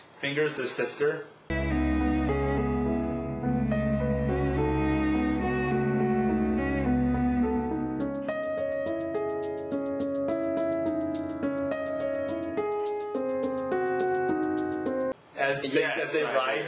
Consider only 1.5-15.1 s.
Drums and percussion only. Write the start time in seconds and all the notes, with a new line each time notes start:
8.00 shaker
8.14 shaker
8.29 shaker
8.43 shaker
8.57 shaker
8.72 shaker
8.86 shaker
9.00 shaker
9.15 shaker
9.29 shaker
9.43 shaker
9.57 shaker
9.71 shaker
9.86 shaker
10.00 shaker
10.15 shaker
10.29 shaker
10.43 shaker
10.57 shaker
10.72 shaker
10.86 shaker
11.00 shaker
11.15 shaker
11.29 shaker
11.43 shaker
11.57 shaker
11.71 shaker
11.86 shaker
12.00 shaker
12.14 shaker
12.28 shaker
12.43 shaker
12.57 shaker
12.72 shaker
12.86 shaker
13.00 shaker
13.15 shaker
13.29 shaker
13.43 shaker
13.57 shaker
13.72 shaker
13.86 shaker
14.00 shaker
14.14 shaker
14.29 shaker
14.43 shaker
14.57 shaker
14.72 shaker
14.86 shaker
15.00 shaker